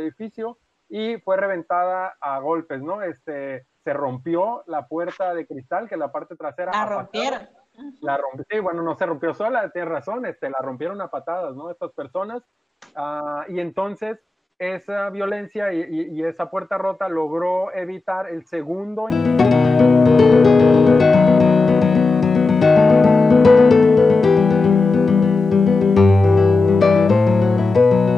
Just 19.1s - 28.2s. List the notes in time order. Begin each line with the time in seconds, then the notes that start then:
Already playing: G#2 E3 B3 B4
19.12 E4
19.25 B3
19.39 B2 F#4
19.45 G#4
19.51 D#3 F#4
19.64 D#4
19.79 B3
20.06 D#3
20.19 D#4 A4
20.32 B3
20.44 G#4
20.60 D#3
20.74 D#4
20.86 B3
21.00 D#3 F#4
21.13 F#3
21.27 B3
21.40 F#3
21.68 B3
21.81 F#3
21.95 B3
22.22 F#3
22.35 B3
22.49 F#3
22.61 D#3 F#4
22.76 A3
22.90 B3
23.04 A3
23.30 B3
23.44 A3 B4
23.57 B3
23.71 A4
23.83 A3
23.97 B3
24.10 A3
24.23 E3 G4
24.37 G3
24.50 B3
24.64 G3
24.93 B3
25.08 G3
25.22 B3
25.51 G3
25.66 B3
25.81 G3
25.96 G2 G4
26.09 G3
26.24 E3
26.37 E4
26.68 G3
26.81 E3 D5
26.96 E4
27.09 A2 C5
27.26 F#3
27.41 F#4
27.58 E4
27.75 B2 B4
27.91 F#3
28.07 F#4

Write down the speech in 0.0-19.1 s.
edificio, y fue reventada a golpes, ¿no? Este, se rompió la puerta de cristal, que es la parte trasera. La rompieron. La sí, bueno, no se rompió sola, tienes razón, este, la rompieron a patadas, ¿no? Estas personas. Ah, y entonces esa violencia y, esa puerta rota logró evitar el segundo